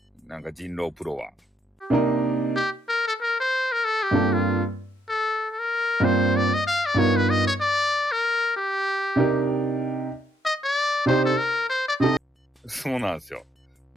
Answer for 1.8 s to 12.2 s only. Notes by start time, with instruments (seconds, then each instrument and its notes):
Already playing: muted trumpet G4
1.90 grand piano C3 A#3 D4 D#4 A#4
2.56 muted trumpet G4
2.89 muted trumpet A#4
3.08 muted trumpet A4
3.21 muted trumpet A#4
3.40 muted trumpet C5
3.72 muted trumpet A#4
3.85 muted trumpet A4
4.03 muted trumpet G4
4.11 grand piano G2 A#3 C4 D4 F4 A4
4.34 muted trumpet F4
5.09 muted trumpet A4
5.51 muted trumpet A4
5.59 muted trumpet A#4
6.00 grand piano G2 A#3 C4 D4 F4 C5
6.05 muted trumpet C5
6.37 muted trumpet D5
6.54 muted trumpet D#5
6.67 muted trumpet F5
6.86 muted trumpet D5
6.94 grand piano G2 B3 D#4 F4 A#4
6.99 muted trumpet C#5
7.17 muted trumpet B4
7.30 muted trumpet D#5
7.48 muted trumpet C#5
7.61 muted trumpet D5
8.12 muted trumpet A#4
8.57 muted trumpet G4
9.16 grand piano C3 D4 D#4 G4
9.20 grand piano A#4
10.46 muted trumpet D#5
10.64 muted trumpet D5
11.06 grand piano C3 D4 D#4 G4 C5, muted trumpet C5
11.25 muted trumpet A4
11.38 muted trumpet A#4
11.70 muted trumpet C5
11.89 muted trumpet D5
12.00 grand piano C3 C4 D#4 G4 A4, muted trumpet D#5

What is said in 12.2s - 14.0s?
そうなんですよ。